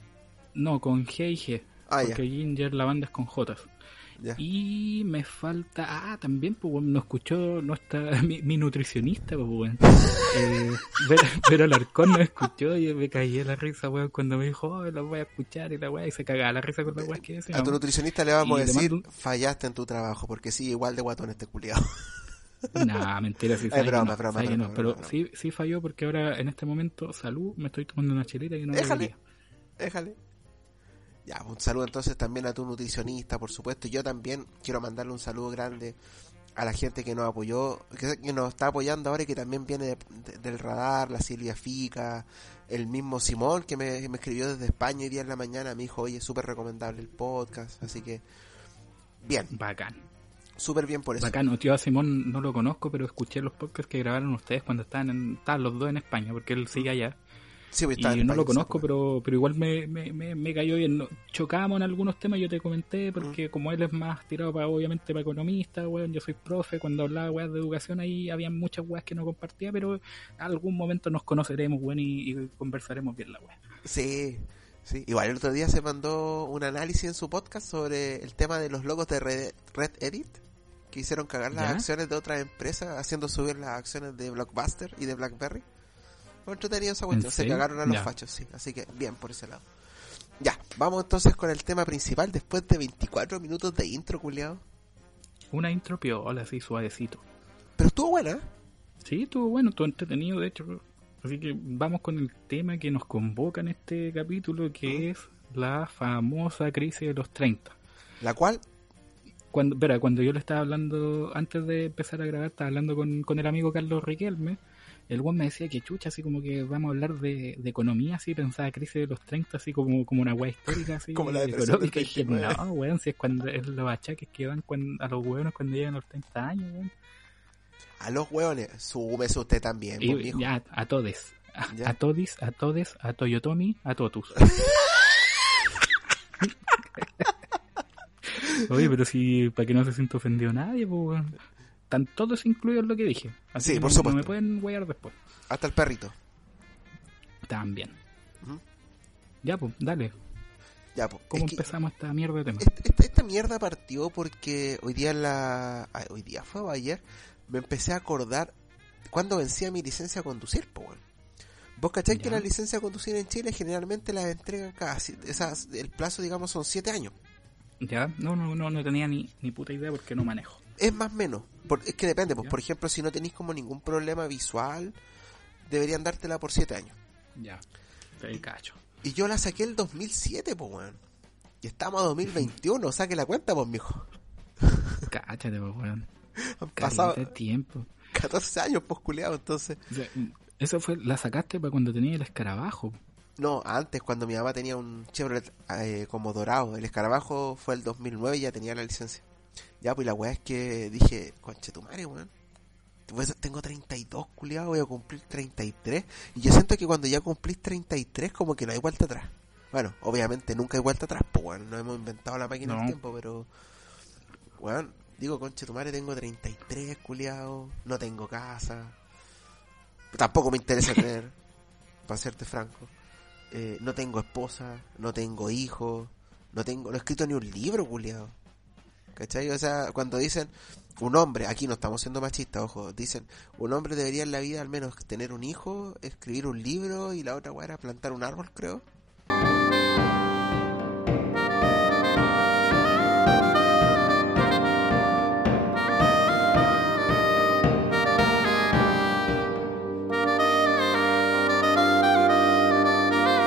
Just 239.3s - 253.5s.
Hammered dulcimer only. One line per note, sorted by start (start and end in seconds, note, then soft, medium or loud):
239.30 239.67 C4 medium
239.30 239.41 D4 medium
239.30 240.86 F4 medium
239.41 241.46 D4 medium
239.67 242.02 C4 medium
239.94 243.04 G3 medium
241.34 242.16 A#3 medium
241.47 241.67 D4 medium
241.61 241.95 D#4 medium
241.89 242.70 D4 medium
242.02 244.48 C4 medium
242.16 244.35 A#3 medium
242.70 243.59 D4 medium
242.98 243.39 F4 medium
243.27 246.40 G4 medium
243.40 246.27 F4 medium
243.53 244.00 D#4 medium
243.94 244.07 D4 medium
244.08 244.89 D4 medium
244.35 244.42 A#3 medium
244.43 244.62 A#3 medium
244.49 247.49 C4 medium
244.63 245.72 A#3 medium
244.90 245.87 D4 medium
245.73 247.91 A#3 medium
245.87 246.06 D4 medium
246.00 246.54 D#4 medium
246.27 249.64 F4 medium
246.55 247.01 D#4 medium
246.94 247.15 D4 medium
247.09 248.10 D#4 medium
247.50 251.33 C4 medium
247.91 248.18 A#3 medium
248.04 250.23 D4 medium
248.18 250.09 A#3 medium
248.45 248.80 G#3 medium
248.74 251.82 G3 medium
250.09 250.92 A#3 medium
250.24 250.45 D4 medium
250.39 250.72 D#4 medium
250.66 251.47 D4 medium
250.92 253.12 A#3 medium
251.33 253.46 C4 medium
251.47 252.35 D4 medium
251.76 252.15 F4 medium
252.03 253.46 G4 medium
252.16 253.46 F4 medium
252.29 252.76 D#4 medium
252.70 252.83 D4 medium
252.84 253.46 D4 medium
253.12 253.38 A#3 medium
253.39 253.46 A#3 medium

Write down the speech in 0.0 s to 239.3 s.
No, con G y G. Ah, porque Ginger la banda es con J. Y me falta, ah, también, pues, bueno, nos escuchó nuestra, mi, mi nutricionista, pues, bueno. eh, Vero Alarcón nos escuchó y me caí en la risa, weón, cuando me dijo, oh, la voy a escuchar y la weá, y se cagaba la risa con la weá que decía. A tu nutricionista le vamos Y a decir, mando fallaste en tu trabajo, porque sí, igual de guatón este culiado. Nah, mentira, sí, Es broma, no, broma, no, pero broma, sí, sí falló porque ahora, en este momento, salud, me estoy tomando una chelita que no Déjale. Déjale. Ya, un saludo entonces también a tu nutricionista, por supuesto. Y yo también quiero mandarle un saludo grande a la gente que nos apoyó, que, nos está apoyando ahora y que también viene de- de- del radar, la Silvia Fica, el mismo Simón que me, me escribió desde España hoy día en la mañana, me dijo, oye, súper recomendable el podcast, así que bien, Bacán. súper bien por eso. Bacano, tío a Simón no lo conozco, pero escuché los podcasts que grabaron ustedes cuando estaban, en, estaban los dos en España, porque él sigue allá. Sí, pues, Y no lo conozco, sí, pero, pero igual me, me, me, me cayó bien. No- Chocábamos en algunos temas, yo te comenté, porque como él es más tirado para, obviamente, para economista, weón, yo soy profe, cuando hablaba weas de educación ahí había muchas weas que no compartía, pero algún momento nos conoceremos, weón, y, y conversaremos bien la wea. Sí, sí. Igual el otro día se mandó un análisis en su podcast sobre el tema de los logos de Red, Red Edit, que hicieron cagar las ¿Ya? acciones de otras empresas, haciendo subir las acciones de Blockbuster y de BlackBerry. Fue entretenido esa cuestión, se cagaron a los Ya. fachos, sí. Así que bien por ese lado. Ya, vamos entonces con el tema principal después de 24 minutos de intro, culiado. Una intro piola, así suavecito. Pero estuvo buena, ¿eh? Sí, estuvo bueno, estuvo entretenido, de hecho. Así que vamos con el tema que nos convoca en este capítulo, que es la famosa crisis de los 30. La cual, Cuando, espera, cuando yo le estaba hablando, antes de empezar a grabar, estaba hablando con, con el amigo Carlos Riquelme, el weón me decía que chucha, así como que vamos a hablar de, de economía, así pensaba crisis de los 30, así como, como una weá histórica, así. Como la depresión del y dije, 29. no, weón, si es cuando es los achaques que dan cuando, a los hueones cuando llegan a los 30 años, weón. a los hueones, súbese usted también, pues, Y mijo. ya, a todes. A, a todis, a todes, a Toyotomi, a Totus. Oye, pero si, para que no se sienta ofendido nadie, pues, weón. Están todos incluidos en lo que dije. Así Sí, por no- supuesto. No me pueden guayar después. Hasta el perrito. También. Ujú. Ya, pues, dale. Ya, pues. ¿Cómo es empezamos esta mierda de tema? Esta, esta- esta mierda partió porque hoy día la... ah, hoy día fue o ayer, me empecé a acordar cuando vencía mi licencia a conducir, po, weón. Vos cacháis que la licencia a conducir en Chile generalmente la entregan cada... si- Esas, el plazo, digamos, son 7 años. Ya, no, no, no, no tenía ni, ni puta idea porque no manejo. Es más o menos. Por- es que depende, pues, Ya. por ejemplo, si no tenéis como ningún problema visual, deberían dártela por 7 años. Ya, te cacho. Y yo la saqué el 2007, pues, weón. Y estamos a 2021, saque la cuenta, pues, mijo. Cáchate, pues, weón. Han pasado tiempo. 14 años, pues, culiado, entonces... O sea, eso fue, la sacaste para cuando tenía el escarabajo. No, antes, cuando mi mamá tenía un Chevrolet eh, como dorado. El escarabajo fue el 2009 y ya tenía la licencia. Ya, pues la weá es que dije, conche tu madre, weón. Pues tengo 32, culiado, voy a cumplir 33. Y yo siento que cuando ya cumplís 33, como que no hay vuelta atrás. Bueno, obviamente nunca hay vuelta atrás, pues weón. No hemos inventado la máquina del No. tiempo, pero. Weón, digo, conche tu madre, tengo 33, culiado. No tengo casa. Tampoco me interesa tener, para serte franco. Eh, no tengo esposa, no tengo hijos, no tengo, no he escrito ni un libro, culiado. ¿Cachai? O sea, cuando dicen un hombre, aquí no estamos siendo machistas, ojo, dicen un hombre debería en la vida al menos tener un hijo, escribir un libro y la otra weá era plantar un árbol, creo.